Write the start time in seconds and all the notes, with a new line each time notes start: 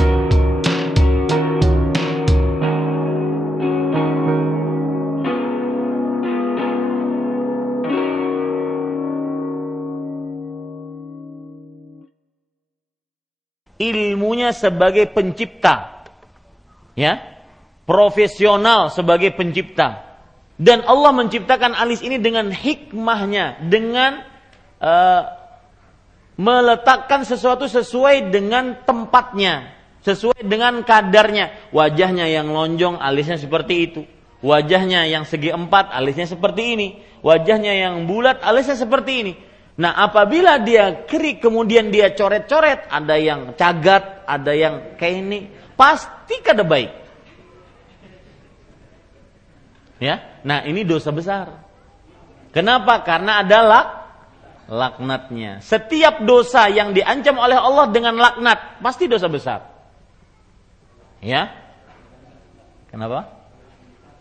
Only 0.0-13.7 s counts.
Already playing: D#3 C#4 F4 B4
0.00 D#3 C#4 F#4 A#4
0.31 kick, closed hi-hat
0.64 snare, closed hi-hat
0.96 C#4 F#4 A#4, kick, closed hi-hat
1.29 D#3 C#4 F4 F#4 A#4, closed hi-hat
1.33 A#4
1.61 D#3 C#4 F4 F#4 C#5, kick, closed hi-hat
1.95 D#3 C#4 F#4 A#4, snare, closed hi-hat
2.28 kick, closed hi-hat
2.61 D#3 G#3 C#4 D#4 F#4 A#4
3.60 G#3 C#4 F#4
3.92 D#3 G#3 C#4 D#4 F#4 A#4
3.97 F#4
4.26 D#3 C#4 D#4 F#4 A#4
5.24 C#3 G#3 B3 F4
6.23 G#3 B3 F4
6.57 C#3 G#3 B3
6.61 F4
7.84 D#3
7.89 C#4 F#4
7.97 A#4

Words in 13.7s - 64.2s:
ilmunya sebagai pencipta. Ya. Profesional sebagai pencipta. Dan Allah menciptakan alis ini dengan hikmahnya, dengan uh, meletakkan sesuatu sesuai dengan tempatnya, sesuai dengan kadarnya. Wajahnya yang lonjong, alisnya seperti itu. Wajahnya yang segi empat, alisnya seperti ini. Wajahnya yang bulat, alisnya seperti ini. Nah, apabila dia keri kemudian dia coret-coret, ada yang cagat, ada yang kayak ini, pasti kada baik. Ya, nah ini dosa besar. Kenapa? Karena adalah laknatnya. Setiap dosa yang diancam oleh Allah dengan laknat pasti dosa besar. Ya? Kenapa?